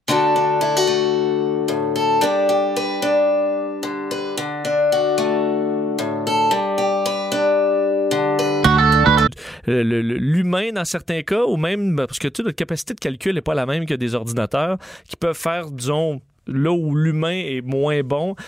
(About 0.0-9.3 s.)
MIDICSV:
0, 0, Header, 1, 5, 480
1, 0, Start_track
1, 0, Key_signature, 2, "major"
1, 0, Tempo, 534759
1, 83, Time_signature, 4, 2, 24, 8
1, 8327, End_track
2, 0, Start_track
2, 0, Title_t, "Clean electric guitar"
2, 0, Program_c, 0, 27
2, 7759, Note_on_c, 0, 66, 85
2, 7880, Note_off_c, 0, 66, 0
2, 7884, Note_on_c, 0, 69, 71
2, 8117, Note_off_c, 0, 69, 0
2, 8130, Note_on_c, 0, 71, 71
2, 8230, Note_off_c, 0, 71, 0
2, 8234, Note_on_c, 0, 69, 76
2, 8327, Note_off_c, 0, 69, 0
2, 8327, End_track
3, 0, Start_track
3, 0, Title_t, "Steel-string acoustic guitar"
3, 0, Program_c, 1, 25
3, 73, Note_on_c, 1, 50, 58
3, 80, Note_on_c, 1, 57, 57
3, 84, Note_on_c, 1, 62, 51
3, 92, Note_on_c, 1, 66, 50
3, 101, Note_on_c, 1, 69, 53
3, 317, Note_off_c, 1, 62, 0
3, 321, Note_on_c, 1, 62, 48
3, 544, Note_off_c, 1, 66, 0
3, 547, Note_on_c, 1, 64, 61
3, 688, Note_off_c, 1, 64, 0
3, 688, Note_on_c, 1, 66, 44
3, 774, Note_off_c, 1, 57, 0
3, 784, Note_on_c, 1, 57, 61
3, 1510, Note_on_c, 1, 45, 57
3, 1745, Note_off_c, 1, 69, 0
3, 1756, Note_on_c, 1, 69, 49
3, 1970, Note_off_c, 1, 57, 0
3, 1985, Note_on_c, 1, 55, 60
3, 1986, Note_off_c, 1, 62, 0
3, 1990, Note_on_c, 1, 62, 55
3, 1992, Note_off_c, 1, 66, 0
3, 1995, Note_on_c, 1, 67, 51
3, 1998, Note_off_c, 1, 45, 0
3, 2001, Note_off_c, 1, 50, 0
3, 2001, Note_off_c, 1, 69, 0
3, 2223, Note_off_c, 1, 67, 0
3, 2234, Note_on_c, 1, 67, 52
3, 2481, Note_on_c, 1, 71, 65
3, 2709, Note_off_c, 1, 62, 0
3, 2713, Note_on_c, 1, 62, 62
3, 3437, Note_on_c, 1, 50, 58
3, 3678, Note_off_c, 1, 71, 0
3, 3689, Note_on_c, 1, 71, 47
3, 3896, Note_off_c, 1, 67, 0
3, 3903, Note_off_c, 1, 71, 0
3, 3916, Note_off_c, 1, 50, 0
3, 3918, Note_off_c, 1, 55, 0
3, 3927, Note_on_c, 1, 50, 66
3, 4167, Note_off_c, 1, 62, 0
3, 4171, Note_on_c, 1, 62, 52
3, 4419, Note_on_c, 1, 66, 54
3, 4648, Note_on_c, 1, 57, 59
3, 5372, Note_on_c, 1, 45, 58
3, 5626, Note_on_c, 1, 69, 52
3, 5823, Note_off_c, 1, 57, 0
3, 5828, Note_off_c, 1, 66, 0
3, 5843, Note_on_c, 1, 55, 63
3, 5848, Note_off_c, 1, 50, 0
3, 5851, Note_off_c, 1, 45, 0
3, 5857, Note_off_c, 1, 69, 0
3, 6084, Note_on_c, 1, 67, 53
3, 6333, Note_on_c, 1, 71, 67
3, 6563, Note_off_c, 1, 62, 0
3, 6567, Note_on_c, 1, 62, 61
3, 7281, Note_on_c, 1, 50, 66
3, 7518, Note_off_c, 1, 71, 0
3, 7529, Note_on_c, 1, 71, 56
3, 7737, Note_off_c, 1, 67, 0
3, 7738, Note_off_c, 1, 62, 0
3, 7741, Note_off_c, 1, 71, 0
3, 7750, Note_off_c, 1, 50, 0
3, 7758, Note_on_c, 1, 50, 70
3, 7762, Note_off_c, 1, 55, 0
3, 7766, Note_on_c, 1, 69, 59
3, 8008, Note_on_c, 1, 62, 58
3, 8242, Note_on_c, 1, 57, 65
3, 8327, Note_off_c, 1, 50, 0
3, 8327, Note_off_c, 1, 57, 0
3, 8327, Note_off_c, 1, 62, 0
3, 8327, Note_off_c, 1, 69, 0
3, 8327, End_track
4, 0, Start_track
4, 0, Title_t, "Fingered electric bass"
4, 0, Program_c, 2, 33
4, 7762, Note_on_c, 2, 38, 95
4, 8112, Note_off_c, 2, 38, 0
4, 8136, Note_on_c, 2, 38, 89
4, 8327, Note_off_c, 2, 38, 0
4, 8327, End_track
5, 0, Start_track
5, 0, Title_t, "Muted steel-string acoustic guitar strokes"
5, 2005, Note_on_c, 9, 29, 56
5, 2095, Note_off_c, 9, 29, 0
5, 8327, End_track
0, 0, End_of_file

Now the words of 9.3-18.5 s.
l'humain dans certains cas ou même parce que tu notre capacité de calcul n'est pas la même que des ordinateurs qui peuvent faire disons là où l'humain est moins bon,